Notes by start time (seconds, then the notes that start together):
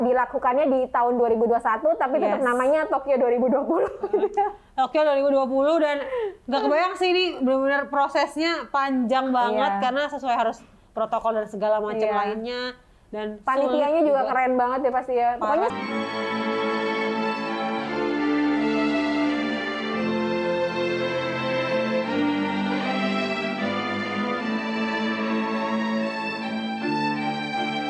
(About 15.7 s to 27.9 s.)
Already playing: C4 G4 A#4 G5
15.83 A1 A2 C#4 E4 A4 C#6
16.50 C#6
17.14 C#4 E4 A5
17.47 G5
17.82 D2 D4 F4 A4 F5
18.19 G4
18.57 A4 E5
18.94 G4
19.28 A#3 D5
19.63 A3
19.96 F1 F2 F4 C5 A5
20.67 A3 F4
21.01 E4
21.35 C4 A5
21.70 A3
22.03 G1 G2 A#3 D4 A#4 G5
22.42 D4
22.83 C4 G4 E5
23.22 A#3
23.60 G#1 G#2 B3 F4 D5 F5
24.00 B3
24.40 A1 A2 A3 E4 D5 A5
25.23 C#5 A5
25.63 A#5
26.02 A5
26.42 G5
26.80 D2 D3 D4 F4 A5
27.17 D4 F4 G5
27.54 D2 D3 D4 F4 E5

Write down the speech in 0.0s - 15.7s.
dilakukannya di tahun 2021 tapi tetap Yes. namanya Tokyo 2020 gitu ya. Tokyo 2020 dan nggak kebayang sih ini benar-benar prosesnya panjang banget Iya. karena sesuai harus protokol dan segala macam Iya. lainnya dan Panitianya sulit juga keren banget ya pasti ya. Pokoknya